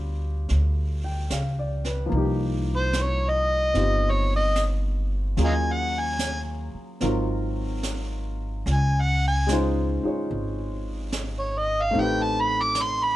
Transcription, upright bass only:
Already playing: D2
0.51 D2
1.30 C#2
2.12 C2
3.75 G1
5.38 D#2
6.74 muted upright bass stroke
7.01 G#1
8.66 C#2
10.04 muted upright bass stroke
10.31 G#1
11.95 A1

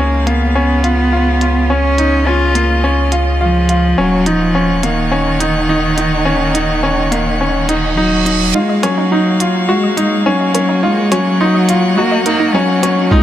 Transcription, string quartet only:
Already playing: C#4 F4 G#4 F5
1.69 D#5
3.98 A#3 D#4 C#5 F#5
8.56 A#3 F#4 C#5 F5
10.83 F#5
13.11 B2 A#4 D#5

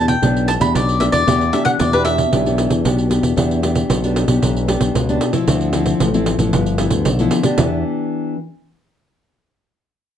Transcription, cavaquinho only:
0.08 G5
0.48 A5
0.61 B5
0.76 D5
1.00 E5
1.12 D5
1.53 E5
1.65 F#5
1.79 D5
1.93 B4
2.05 E5

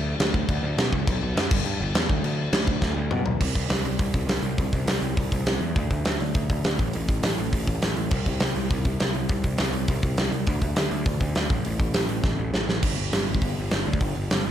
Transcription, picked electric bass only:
Already playing: D2
0.20 D2
0.49 D2
0.63 D2
0.77 B2
0.93 C#2
1.08 B1
1.22 B1
1.36 F#2
1.51 G1
1.65 G2
1.80 G1
1.95 E2
2.10 D2
2.24 D2
2.53 D2
2.82 D2
2.96 D2
3.11 B2
3.27 B1
3.41 C2
3.56 C2
3.70 C2
3.85 C2
4.00 C2
4.15 C2
4.27 C2
4.43 C2
4.59 C2
4.73 C2
4.87 C2
5.01 C2
5.17 C2
5.32 C2
5.46 C2
5.61 E2
5.76 D2
5.91 D2
6.06 D2
6.21 D2
6.35 D2
6.50 D2
6.66 D2
6.79 A1
6.95 A1
7.09 A1
7.23 A1
7.39 A1
7.53 A1
7.68 A1
7.82 A1
7.97 A1
8.12 C2
8.27 C2
8.41 C2
8.56 C2
8.71 C2
8.86 C2
9.00 C2
9.14 C2
9.30 C2
9.44 C2
9.59 C2
9.73 C2
9.89 C2
10.03 C2
10.19 C2
10.31 C2
10.48 D2
10.62 D2
10.77 D2
10.91 D2
11.07 D2
11.21 D2
11.36 D2
11.50 A1
11.66 A1
11.80 A1
11.94 A1
12.08 A1
12.24 A1
12.38 A1
12.53 A1
12.67 A1
12.83 G1
12.98 G1
13.13 G1
13.29 G1
13.42 G1
13.59 G1
13.72 G1
13.87 D2
14.01 G1
14.16 G1
14.32 G1
14.46 G1

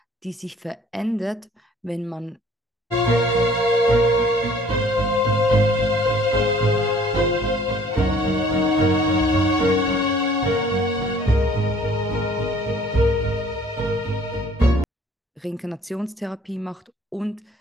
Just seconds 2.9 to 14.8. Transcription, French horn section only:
Already playing: F4
3.07 A#4
4.70 C5
6.34 G#4
7.15 F4
7.96 D#4
9.61 C#4
10.42 A#3
11.26 G#3
14.62 F4

